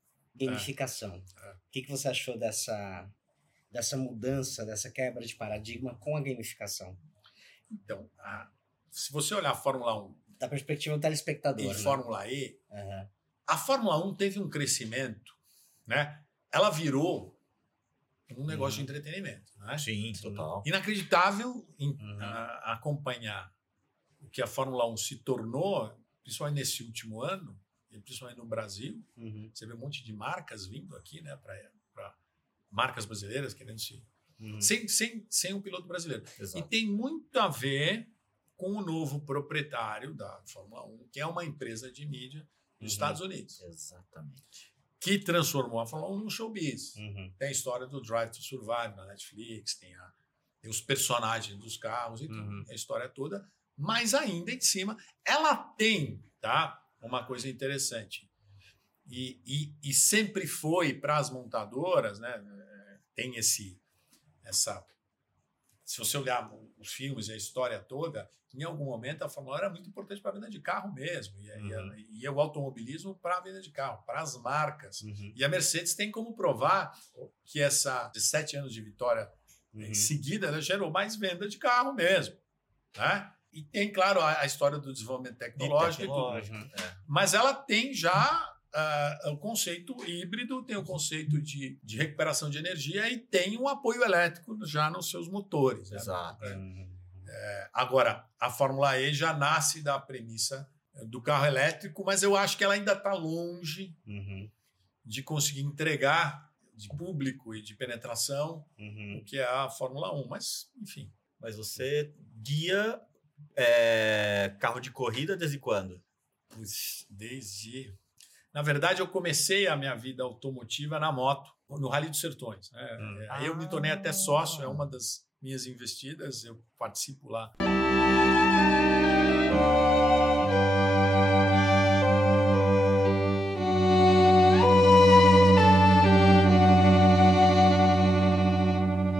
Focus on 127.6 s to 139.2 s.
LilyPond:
<<
  \new Staff \with { instrumentName = "Violin" } { \time 3/4 \key d \mixolydian \tempo 4 = 63 a''4. g''16 e''16 fis''4 | g''2~ g''8 r8 | fis''4 b''4 a''8 g''8 | fis''2~ fis''8 r8 | }
  \new Staff \with { instrumentName = "Violin" } { \time 3/4 \key d \mixolydian g'4 g'4 c''4 | b'4 d''8 c''8 b'8 g'8 | fis'4 b'4 a'8 g'8 | fis'2~ fis'8 r8 | }
  \new Staff \with { instrumentName = "Viola" } { \time 3/4 \key d \mixolydian e'4 ees'4 d'4 | d'2. | d'2.~ | d'2. | }
  \new Staff \with { instrumentName = "Cello" } { \clef bass \time 3/4 \key d \mixolydian c,4 c,4 d,4 | g,2. | fis,2.~ | fis,2. | }
>>